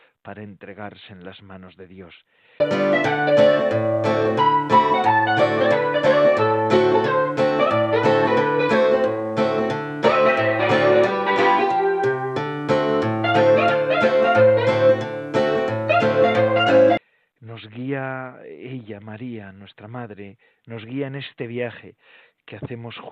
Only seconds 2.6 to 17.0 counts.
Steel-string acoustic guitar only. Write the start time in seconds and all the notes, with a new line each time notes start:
Already playing: D3
2.71 G3 B3 F4
2.92 B3 F4
3.04 D3
3.37 D3 A3 C4 F#4
3.59 C4 F#4
3.71 A2
4.04 D3 A3 C4 F#4
4.25 C4 F#4
4.37 D3
4.70 D3 A3 C4 F#4
4.91 C4 F#4
5.04 A2
5.37 D3 A3 C4 F#4
5.58 C4 F#4
5.71 D3
6.03 D3 A3 C4 F#4
6.25 C4 F#4
6.37 A2
6.70 D3 A3 C4 F#4
6.91 C4 F#4
7.04 D3
7.37 D3 A3 C4 F#4
7.58 C4 F#4
7.71 A2
8.03 D3 A3 C4 F#4
8.25 C4 F#4
8.37 D3
8.69 D3 A3 C4 F#4
8.91 C4 F#4
9.04 A2
9.37 D3 A3 C4 F#4
9.58 C4 F#4
9.70 D3
10.03 D3 A3 C4 F#4
10.25 C4 F#4
10.37 A2
10.69 D3 A3 C4 F#4
10.91 C4 F#4
11.03 G3
11.36 G3 B3 F4
11.58 B3 F4
11.70 F3
12.03 C3
12.36 D3
12.69 D3 A3 C4 F#4
13.02 A2
13.34 D3 A3 C4 F#4
13.56 C4 F#4
13.68 D3
14.01 D3 A3 C4 F#4
14.22 C4 F#4
14.35 A2
14.67 D3 A3 C4 F#4
14.89 C4 F#4
15.01 D3
15.34 D3 A3 C4 F#4
15.55 C4 F#4
15.68 A2
16.00 D3 A3 C4 F#4
16.22 C4 F#4
16.35 A2
16.67 E3 G3 C#4 E4
16.88 C#4 E4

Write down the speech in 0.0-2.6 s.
para entregarse en las manos de Dios